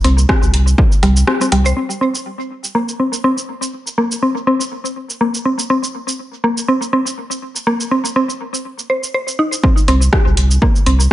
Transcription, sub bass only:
0.04 0.25 C2 loud
0.43 0.52 C2 medium
0.54 0.74 C2 medium
1.03 1.24 C2 medium
1.52 1.73 C2 loud
9.88 10.09 C2 medium
10.27 10.35 C2 medium
10.37 10.58 C2 medium
10.87 11.07 C2 loud

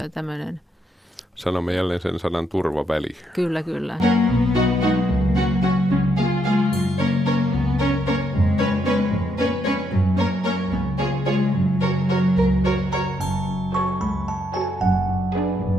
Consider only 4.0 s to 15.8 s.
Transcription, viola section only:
4.02 4.10 C#4 soft
4.55 4.63 D#4 soft
4.82 4.90 D#4 soft
5.35 5.43 C#4 soft
5.63 5.71 C#4 soft
5.91 5.99 C#4 soft
6.17 6.44 F4 soft
6.45 6.72 F4 soft
6.99 7.07 C#4 soft
7.27 7.35 C#4 soft
7.81 7.89 C#4 soft
8.07 8.15 C#4 soft
8.59 8.67 C#4 soft
8.85 8.93 C#4 soft
9.39 9.47 C#4 soft
9.65 9.73 C#4 soft
10.18 10.26 C#4 soft
10.45 10.53 C#4 soft
10.99 11.07 F4 soft
11.25 11.33 F4 soft
11.82 11.90 F#4 soft
12.09 12.17 F#4 soft
12.65 12.73 F#4 soft
12.93 13.01 F#4 soft
13.74 13.94 F#4 soft
14.55 14.74 F#4 soft
15.34 15.54 D4 soft

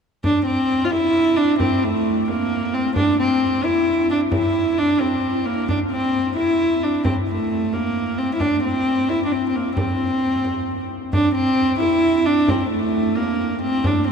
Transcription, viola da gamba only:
0.24 0.45 D4 medium
0.46 0.86 C4 medium
0.84 0.93 F4 medium
0.91 1.38 E4 medium
1.36 1.59 D4 medium
1.60 1.85 C4 medium
1.83 2.28 A3 medium
2.30 2.76 A#3 medium
2.74 2.96 C4 medium
2.97 3.17 D4 medium
3.19 3.66 C4 medium
3.64 4.09 E4 medium
4.10 4.20 D4 medium
4.32 4.79 E4 medium
4.78 5.02 D4 medium
5.01 5.47 C4 medium
5.46 5.68 A#3 medium
5.69 5.79 D4 medium
5.91 6.33 C4 medium
6.37 6.84 E4 medium
6.83 7.04 D4 medium
7.04 7.15 C4 medium
7.28 7.75 A3 medium
7.73 8.19 A#3 medium
8.18 8.33 C4 medium
8.34 8.41 E4 medium
8.40 8.63 D4 medium
8.64 9.11 C4 medium
9.09 9.24 E4 medium
9.25 9.33 D4 soft
9.32 9.48 C4 medium
9.48 9.57 C4 medium
9.56 9.77 A#3 medium
9.78 10.87 C4 medium
11.13 11.34 D4 medium
11.35 11.77 C4 medium
11.80 12.27 E4 medium
12.26 12.51 D4 loud
12.49 12.70 C4 medium
12.71 13.18 A3 medium
13.16 13.61 A#3 medium
13.63 13.88 C4 medium
13.87 14.08 D4 medium
14.09 14.12 C4 medium

